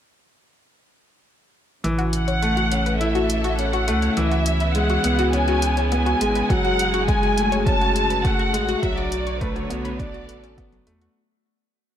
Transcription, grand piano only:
1.84 E3
2.42 A3
2.72 C#4
3.01 E4
3.59 C#4
3.88 A3
4.17 E3
4.75 G#3
5.04 B3
5.33 C#4
5.92 B3
6.21 G#3
6.50 F#3
7.08 G#3
7.37 A3
7.66 C#4
8.25 A3
8.53 G#3
8.83 F#3
9.41 A3
9.70 B3
9.99 D4
10.58 B3
10.87 A3

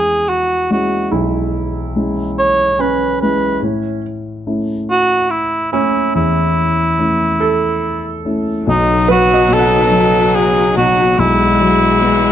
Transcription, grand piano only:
Already playing: E2 G#3 C#4 E4
0.71 G#3 C#4 E4
1.12 B1
1.96 G#3 C#4 E4
3.23 G#3 C#4 E4
3.62 A2
4.47 A3 C#4 E4
5.72 A3 C#4 E4
6.15 E2
6.99 A3 C#4 E4
8.25 A3 C#4 E4
8.67 B1 B2
9.09 F#3
9.49 B2
9.91 F#3
10.77 B2
11.18 B1 B2
11.60 F#3
12.02 B3

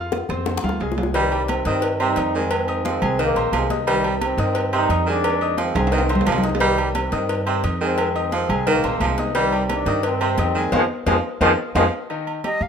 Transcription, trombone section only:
1.16 C3 D#3 G3
1.50 C4
1.68 D#3 G3 C4
2.01 G3 C4 D#4
2.36 D#3 G#3 C4
2.86 D#3 G#3 C4
3.22 D#3 A#3
3.54 C3 D#3 G#3
3.89 C3 D#3 G3
4.24 C4
4.41 D#3 G3 C4
4.74 G3 C4 D#4
5.09 G#3 D4
5.60 D#3 G#3 C4
5.94 D#3 G#3 C4
6.29 G#3 C4 D#4
6.62 C3 D#3 G3
6.97 C4
7.14 D#3 G3 C4
7.82 D#3 G#3 C4
8.34 D#3 G#3 C4
8.68 D#3 A#3
9.02 C3 D#3 G#3
9.36 C3 D#3 G3
9.71 G3 D4
10.05 D#3 G3 C4
10.40 D#3 G3 C4
10.74 D#3 F3 G#3
11.07 D#3 F3 G#3
11.42 D#3 F3 G#3
11.77 D#3 F3 G#3

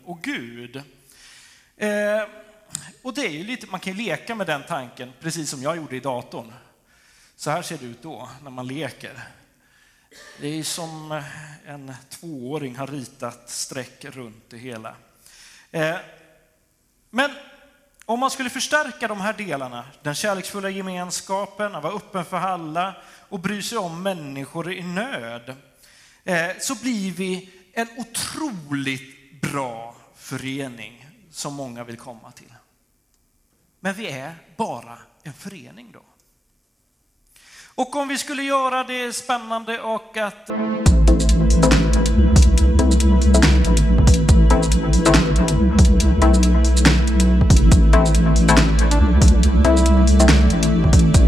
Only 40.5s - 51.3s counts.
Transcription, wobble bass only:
40.86 A1
42.14 C2
42.79 C2
43.64 A1
44.29 A1
45.57 C2
46.22 B1
47.50 G1
47.72 A1
49.00 C2
49.64 C2
50.50 A1
51.14 A1

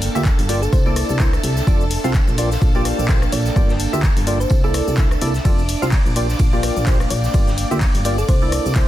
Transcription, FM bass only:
0.15 D2
0.39 G1
0.73 C2
1.10 C2
1.44 C2
1.67 F1
2.04 C2
2.28 A#1
2.62 A#1
2.99 A#1
3.32 A#1
3.56 G1
3.93 D2
4.17 G1
4.51 C2
4.88 C2
5.21 C2
5.45 F1
5.82 C2
6.06 A#1
6.40 A#1
6.77 A#1
7.11 A#1
7.34 G1
7.71 D2
7.95 G1
8.29 C2
8.66 C2

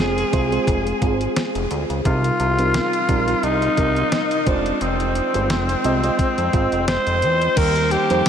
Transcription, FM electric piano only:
Already playing: G#3 C4 F4 C5
0.32 G#3 C4 F4 C5
0.51 G#3 C4 F4 C5
1.01 G#3 C4 F4 G#4
2.05 C3 G3 C4 D#4 A#4
2.58 G3 C4 D#4 A#4
3.08 G3 C4 D#4 A#4
3.27 G3 C4 D#4 A#4
3.77 G3 C4 D#4 A#4
4.46 G#3 C4 F4 C5
5.34 G#3 C4 F4 C5
5.84 G#3 C4 F4 D#5
6.03 G#3 C4 F4 D#5
6.53 G#3 C4 F4 C5
7.56 D#3 G3 A#3 D#4 A#4
8.10 G3 A#3 D#4 C5

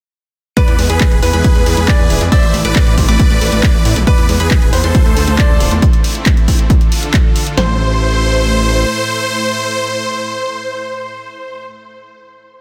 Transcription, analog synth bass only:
0.68 E2
0.79 E2
0.90 E2
1.11 E1
1.22 E2
1.33 E2
1.55 E2
1.66 E2
1.77 E2
1.99 E2
2.10 E1
2.21 F2
2.43 A1
2.54 A1
2.65 A1
2.87 A2
2.98 A1
3.09 A1
3.30 A1
3.41 A1
3.52 A1
3.74 A1
3.85 A2
3.96 B1
4.18 E2
4.29 E2
4.40 E2
4.62 E1
4.73 E2
4.84 E2
5.06 D2
5.17 D2
5.28 D2
5.49 D2
5.60 D1
5.71 E2
7.57 A1

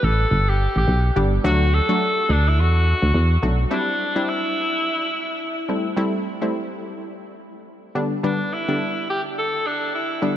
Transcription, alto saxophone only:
0.04 A4
0.49 G4
0.78 G4
1.46 F#4
1.74 A4
2.31 D4
2.48 E4
2.60 F#4
3.72 D4
4.29 E4
8.25 D4
8.54 E4
9.10 G4
9.38 A4
9.66 D4
9.94 E4

